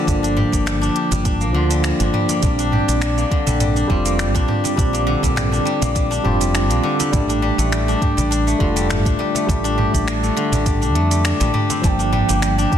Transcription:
Already playing: guzheng D3 A#3 D4 G4, tine electric piano F3 A#3 F4
0.04 fretless electric bass G1, tine electric piano F3 A#3, guzheng G3, kick, cajon bass, closed hi-hat, cabasa
0.09 tine electric piano D4
0.23 guzheng D4, cajon slap, closed hi-hat, cabasa
0.37 guzheng G3, mid tom
0.52 fretless electric bass G1, guzheng A#3, kick, closed hi-hat, cabasa
0.66 guzheng G3, finger snap, closed hi-hat, cabasa
0.81 guzheng D4, cabasa
0.95 guzheng G4, closed hi-hat
1.11 fretless electric bass G1, guzheng G3, cajon bass, cajon slap, closed hi-hat, cabasa
1.25 guzheng D4, kick, closed hi-hat, mid tom, cabasa
1.41 guzheng A#3, cabasa
1.53 fretless electric bass D2, guzheng D3, tine electric piano F3 A#3
1.57 tine electric piano F4
1.71 guzheng G3, cajon slap, closed hi-hat, cabasa
1.84 guzheng G3, finger snap, closed hi-hat, cabasa
2.00 fretless electric bass G1, guzheng D4, cajon slap, closed hi-hat, cabasa
2.13 guzheng G3, mid tom
2.29 guzheng A#3, cajon slap, closed hi-hat, cabasa
2.41 fretless electric bass A#1, tine electric piano G3 C4, kick, cajon bass, closed hi-hat, cabasa
2.45 tine electric piano D4
2.59 guzheng D4, closed hi-hat, cabasa
2.72 guzheng G4, mid tom
2.88 fretless electric bass A#1, guzheng G3, closed hi-hat, cabasa
3.02 guzheng D4, finger snap, closed hi-hat, cabasa
3.18 guzheng A#3, cabasa
3.31 guzheng D3, kick, closed hi-hat
3.47 fretless electric bass A#1, guzheng G3, cajon bass, cajon slap, closed hi-hat, cabasa
3.60 guzheng G3, closed hi-hat, mid tom, cabasa
3.76 guzheng D4, cabasa
3.87 fretless electric bass F1, tine electric piano G3 C4 F4, guzheng G3, kick
4.05 guzheng A#3, closed hi-hat, cabasa
4.19 guzheng G3, finger snap, closed hi-hat, cabasa
4.35 fretless electric bass A#1, guzheng D4, kick, closed hi-hat, cabasa
4.48 guzheng G4, cajon slap, mid tom
4.64 guzheng G3, cajon slap, closed hi-hat, cabasa
4.76 fretless electric bass A#1, tine electric piano G3 C4, guzheng D4, cajon bass, kick, closed hi-hat, cabasa
4.80 tine electric piano D4
4.93 guzheng A#3, closed hi-hat, cabasa
5.07 guzheng D3
5.23 fretless electric bass A#1, guzheng G3, kick, closed hi-hat, cabasa
5.36 guzheng G3, finger snap, closed hi-hat, mid tom, cabasa
5.52 guzheng D4, cabasa
5.65 guzheng G3, closed hi-hat
5.82 fretless electric bass A#1, guzheng A#3, cajon bass, cajon slap, closed hi-hat, cabasa
5.95 guzheng G3, kick, closed hi-hat, cabasa
6.11 guzheng D4, cabasa
6.23 fretless electric bass F1, tine electric piano G3 C4 F4, guzheng G4, mid tom
6.40 guzheng G3, cajon slap, closed hi-hat, cabasa
6.54 guzheng D4, finger snap, closed hi-hat, cabasa
6.70 fretless electric bass A#1, guzheng A#3, cajon slap, closed hi-hat, cabasa
6.83 guzheng D3
6.99 guzheng G3, cajon slap, closed hi-hat, cabasa
7.12 fretless electric bass A1, tine electric piano G3 A3 D4, guzheng G3, kick, cajon bass, closed hi-hat, mid tom, cabasa
7.29 guzheng D4, closed hi-hat, cabasa
7.42 guzheng G3
7.58 fretless electric bass A1, guzheng A3, closed hi-hat, cabasa
7.72 guzheng G3, finger snap, closed hi-hat, cabasa
7.88 guzheng D4, cabasa
8.02 guzheng G4, kick, closed hi-hat, mid tom
8.17 fretless electric bass A1, guzheng G3, cajon bass, cajon slap, closed hi-hat, cabasa
8.31 guzheng D4, closed hi-hat, cabasa
8.47 guzheng A3, cabasa
8.59 fretless electric bass F1, guzheng D3, tine electric piano G3 A3 F4, kick
8.76 guzheng G3, closed hi-hat, cabasa
8.89 guzheng G3, finger snap, closed hi-hat, mid tom, cabasa
9.05 fretless electric bass A1, guzheng D4, kick, closed hi-hat, cabasa
9.19 guzheng G3, cajon slap
9.35 guzheng A3, cajon slap, closed hi-hat, cabasa
9.46 fretless electric bass A1, tine electric piano G3 A3, kick, cajon bass, closed hi-hat, cabasa
9.51 tine electric piano D4
9.64 guzheng D4, cajon slap, closed hi-hat, cabasa
9.78 guzheng G4, mid tom
9.94 fretless electric bass A1, guzheng G3, kick, closed hi-hat, cabasa
10.07 guzheng D4, finger snap, closed hi-hat, cabasa
10.23 guzheng A3, cabasa
10.37 guzheng D3, closed hi-hat
10.52 fretless electric bass A1, guzheng G3, cajon bass, cajon slap, closed hi-hat, cabasa
10.66 guzheng G3, kick, closed hi-hat, mid tom, cabasa
10.82 guzheng D4, cabasa
10.95 fretless electric bass F2, guzheng A3, closed hi-hat
11.11 guzheng G3, cajon slap, closed hi-hat, cabasa
11.25 guzheng D4, finger snap, closed hi-hat, cabasa
11.40 fretless electric bass A1, guzheng G3, cajon slap, closed hi-hat, cabasa
11.54 guzheng G3, mid tom
11.70 guzheng C4, cajon slap, closed hi-hat, cabasa
11.81 fretless electric bass G1, tine electric piano F3 A#3 D4, guzheng G3, bansuri A5, kick, closed hi-hat, cabasa
11.87 bansuri G5
11.99 guzheng D4, cabasa
12.12 guzheng G3, mid tom
12.28 fretless electric bass G1, guzheng A#3, closed hi-hat, cabasa
12.42 guzheng G3, finger snap, closed hi-hat, cabasa
12.58 guzheng D4, cabasa
12.72 guzheng G4, kick, closed hi-hat

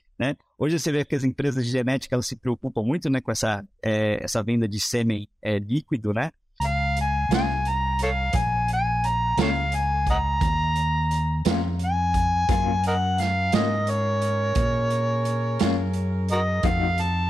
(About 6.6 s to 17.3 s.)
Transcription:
Already playing: fingered electric bass C#2
6.61 closed hi-hat
6.66 harmonica F5
6.96 closed hi-hat
7.01 harmonica G#5
7.29 fingered electric bass C2, clean electric guitar G#3 C#4 F4, snare, closed hi-hat
7.33 clean electric guitar A#2, harmonica G#5
7.65 harmonica A#5, closed hi-hat
7.99 closed hi-hat
8.03 harmonica A4 C#5 F5
8.33 fingered electric bass A#1, harmonica G#5, kick, closed hi-hat
8.68 closed hi-hat
8.73 harmonica G#5
9.04 harmonica A#5, closed hi-hat
9.37 fingered electric bass C#2, clean electric guitar A#2 G#3 C#4 F4, snare, closed hi-hat
9.41 harmonica A4 C#5 F5
9.72 harmonica G#5, closed hi-hat
10.07 harmonica D#5 F#5 A#5, kick, closed hi-hat
10.41 fingered electric bass D#2, kick, closed hi-hat
10.75 closed hi-hat
11.11 closed hi-hat
11.45 fingered electric bass F2, clean electric guitar A#2 G#3 C#4 F4, snare, closed hi-hat
11.79 closed hi-hat
11.84 harmonica G#5
12.14 kick, closed hi-hat
12.48 fingered electric bass F#2, clean electric guitar F#3 A#3 C#4 F4, horn section C#4 F#4 A#4, kick, closed hi-hat
12.83 harmonica A#4 D#5 F#5, closed hi-hat
13.18 harmonica F5, snare, closed hi-hat
13.52 fingered electric bass G#2, clean electric guitar F#3 A#3 C#4 F4, harmonica D#5, snare, closed hi-hat
13.87 harmonica C#5, closed hi-hat
14.21 closed hi-hat
14.55 fingered electric bass A#2, horn section G#4, kick, closed hi-hat
14.90 closed hi-hat
15.25 closed hi-hat
15.59 fingered electric bass F#2, clean electric guitar F#3 A#3 C#4 F4, snare, closed hi-hat
15.93 closed hi-hat
16.28 harmonica F#4 A#4 D#5, closed hi-hat
16.63 fingered electric bass F2, clean electric guitar F3 A3 D#4 F#4, horn section D#4 F#4 A4, kick, closed hi-hat
16.67 harmonica F5
16.98 harmonica A5, closed hi-hat

